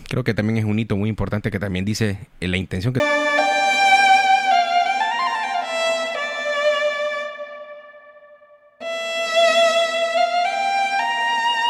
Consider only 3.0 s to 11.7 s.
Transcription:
3.00 3.36 D4 medium
3.00 3.37 D5 medium
3.38 4.50 G5 medium
4.51 4.84 F5 medium
4.86 4.99 G5 medium
5.00 5.10 A5 medium
5.11 5.19 A#5 medium
5.19 5.26 C6 medium
5.27 5.34 A#5 medium
5.35 5.43 A5 medium
5.43 5.52 G5 medium
5.54 5.64 F5 medium
5.62 6.17 E5 medium
6.18 7.21 D5 medium
8.84 10.14 E5 medium
10.17 10.45 F5 medium
10.45 10.99 G5 medium
10.99 11.70 A#5 medium

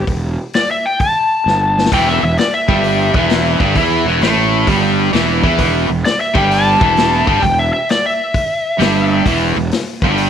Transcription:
0.07 0.36 E1 medium
0.07 kick medium
0.07 open hi-hat soft
0.53 0.69 D5 medium
0.53 snare loud
0.53 open hi-hat medium
0.71 0.85 E5 medium
0.86 0.99 G5 medium
1.00 1.89 A5 medium
1.00 kick medium
1.00 open hi-hat medium
1.46 1.88 G1 medium
1.46 snare medium
1.78 snare medium
1.86 snare loud
1.92 2.20 E1 medium
1.92 2.21 E2 medium
1.92 2.22 E3 medium
1.92 2.07 G5 medium
1.92 kick loud
1.92 open hi-hat medium
1.92 crash medium
2.09 2.22 E5 loud
2.23 2.37 E1 medium
2.23 2.35 E2 medium
2.23 2.38 E5 medium
2.38 2.53 D5 medium
2.38 snare loud
2.38 open hi-hat medium
2.54 3.87 E5 medium
2.68 3.11 G1 medium
2.68 3.13 G2 medium
2.68 3.14 G3 loud
2.68 kick loud
2.84 open hi-hat medium
3.14 3.57 E1 medium
3.14 3.59 E2 medium
3.14 3.60 E3 loud
3.14 kick loud
3.29 snare loud
3.29 open hi-hat medium
3.60 3.74 G1 medium
3.60 3.75 G2 medium
3.60 3.75 G3 loud
3.60 kick loud
3.76 4.04 E2 medium
3.76 4.05 E3 medium
3.76 4.06 E4 medium
3.76 kick loud
3.76 open hi-hat medium
4.05 4.20 E1 medium
4.05 4.21 E2 medium
4.05 4.21 E3 medium
4.21 4.64 A1 loud
4.21 4.67 A2 loud
4.21 4.68 A3 loud
4.21 snare loud
4.21 open hi-hat soft
4.67 5.10 G1 medium
4.67 5.13 G2 medium
4.67 5.13 G3 loud
4.67 kick medium
4.67 open hi-hat medium
5.13 5.42 E1 medium
5.13 5.43 E2 medium
5.13 5.42 E3 loud
5.13 snare loud
5.13 open hi-hat medium
5.43 5.58 E2 loud
5.43 5.58 E3 loud
5.43 5.59 E4 loud
5.43 kick loud
5.59 5.87 E1 medium
5.59 5.89 E2 medium
5.59 5.89 E3 medium
5.59 kick loud
5.59 open hi-hat medium
5.90 6.04 E1 medium
5.90 6.02 E2 medium
6.05 6.20 D5 loud
6.05 snare loud
6.05 open hi-hat medium
6.21 6.35 E5 medium
6.34 6.78 G1 medium
6.34 6.80 G2 loud
6.34 6.80 G3 loud
6.34 6.51 G5 medium
6.34 kick loud
6.51 7.41 A5 medium
6.51 open hi-hat medium
6.80 7.24 E1 medium
6.80 7.26 E2 medium
6.80 7.26 E3 loud
6.80 kick loud
6.97 snare loud
6.97 open hi-hat medium
7.27 7.42 G1 loud
7.27 7.41 G2 medium
7.27 7.43 G3 loud
7.27 kick loud
7.42 7.71 E1 medium
7.42 7.67 E2 medium
7.42 7.57 G5 medium
7.42 kick medium
7.42 open hi-hat medium
7.59 7.72 E5 medium
7.73 7.88 E5 medium
7.89 8.05 D5 medium
7.89 snare loud
7.89 open hi-hat medium
8.06 9.38 E5 loud
8.34 kick medium
8.34 open hi-hat medium
8.79 9.22 G1 medium
8.79 9.25 G2 medium
8.79 9.25 G3 medium
8.79 snare loud
8.79 open hi-hat medium
9.25 9.54 E1 medium
9.25 9.56 E2 medium
9.25 9.56 E3 loud
9.25 kick medium
9.25 open hi-hat medium
9.56 9.71 E1 medium
9.56 9.69 E2 medium
9.71 snare loud
9.71 open hi-hat medium
10.02 10.30 G1 medium
10.02 10.30 G2 medium
10.02 10.30 G3 loud
10.02 kick loud
10.18 open hi-hat medium

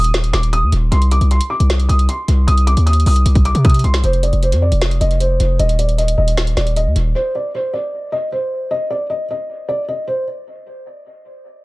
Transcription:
0.00 0.32 D#1 loud
0.00 0.31 D#6 medium
0.04 closed hi-hat medium
0.14 snare loud
0.14 closed hi-hat medium
0.24 closed hi-hat medium
0.33 0.64 D#1 loud
0.33 0.49 D6 medium
0.33 snare loud
0.33 closed hi-hat medium
0.43 closed hi-hat medium
0.53 0.68 D#6 medium
0.53 closed hi-hat medium
0.63 0.72 D#2 loud
0.72 0.91 D#1 loud
0.72 closed hi-hat medium
0.92 1.20 C2 loud
0.92 1.07 C6 loud
0.92 closed hi-hat medium
1.02 closed hi-hat medium
1.11 1.27 D6 medium
1.11 closed hi-hat medium
1.21 1.40 C2 loud
1.21 closed hi-hat medium
1.31 1.47 C6 medium
1.31 closed hi-hat medium
1.41 closed hi-hat medium
1.50 1.87 D6 medium
1.60 1.88 C2 loud
1.60 closed hi-hat medium
1.70 snare loud
1.70 closed hi-hat medium
1.80 closed hi-hat medium
1.89 2.08 C2 loud
1.89 2.04 D#6 medium
1.89 closed hi-hat medium
1.99 closed hi-hat medium
2.09 2.45 C6 medium
2.09 closed hi-hat medium
2.28 2.47 C2 loud
2.28 closed hi-hat medium
2.47 2.76 C2 loud
2.47 2.63 D#6 medium
2.47 closed hi-hat medium
2.58 closed hi-hat medium
2.67 2.83 D6 medium
2.67 closed hi-hat medium
2.77 3.05 D#2 loud
2.77 closed hi-hat medium
2.86 3.02 D#6 medium
2.86 closed hi-hat medium
2.93 closed hi-hat medium
3.00 closed hi-hat soft
3.06 3.25 C2 loud
3.06 3.43 D#6 medium
3.06 open hi-hat medium
3.16 closed hi-hat medium
3.26 3.54 C2 loud
3.26 closed hi-hat medium
3.35 kick medium
3.35 closed hi-hat medium
3.45 3.61 D6 medium
3.45 closed hi-hat medium
3.55 3.83 C3 loud
3.55 closed hi-hat medium
3.65 3.80 D#6 medium
3.65 kick loud
3.65 closed hi-hat medium
3.69 closed hi-hat medium
3.74 closed hi-hat medium
3.79 closed hi-hat medium
3.84 4.03 C2 loud
3.84 4.00 C6 medium
3.84 closed hi-hat soft
3.94 snare loud
3.94 closed hi-hat medium
4.04 4.32 F1 loud
4.04 4.20 C5 loud
4.04 closed hi-hat medium
4.13 closed hi-hat soft
4.23 4.39 D5 medium
4.23 closed hi-hat medium
4.33 4.54 F1 loud
4.33 closed hi-hat medium
4.43 4.58 C5 medium
4.43 closed hi-hat medium
4.52 4.71 F2 loud
4.52 closed hi-hat medium
4.62 4.99 D5 medium
4.72 5.00 F1 loud
4.72 closed hi-hat medium
4.82 snare loud
4.82 closed hi-hat medium
4.91 closed hi-hat medium
5.01 5.38 F1 loud
5.01 5.16 D#5 medium
5.01 closed hi-hat medium
5.11 closed hi-hat medium
5.20 5.57 C5 medium
5.20 closed hi-hat medium
5.40 5.59 F1 loud
5.40 closed hi-hat medium
5.59 6.16 D#1 loud
5.59 5.75 D#5 medium
5.59 closed hi-hat medium
5.69 closed hi-hat soft
5.79 5.94 D5 medium
5.79 closed hi-hat medium
5.89 closed hi-hat medium
5.98 6.14 D#5 medium
5.98 closed hi-hat medium
6.08 closed hi-hat medium
6.18 6.55 D#1 loud
6.18 6.54 D#5 medium
6.28 closed hi-hat medium
6.37 snare loud
6.37 closed hi-hat medium
6.47 closed hi-hat medium
6.57 6.88 D#1 loud
6.57 6.72 D5 medium
6.57 snare medium
6.57 closed hi-hat medium
6.67 closed hi-hat medium
6.76 6.92 D#5 medium
6.76 closed hi-hat medium
6.86 6.95 D#2 loud
6.96 7.14 D#1 loud
6.96 closed hi-hat medium
7.15 7.31 C5 medium
7.35 7.51 D5 medium
7.55 7.70 C5 medium
7.73 8.10 D5 medium
8.12 8.28 D#5 medium
8.32 8.69 C5 medium
8.71 8.86 D#5 medium
8.90 9.06 D5 medium
9.10 9.25 D#5 medium
9.31 9.67 D#5 medium
9.69 9.84 D5 medium
9.88 10.04 D#5 medium
10.07 10.23 C5 medium

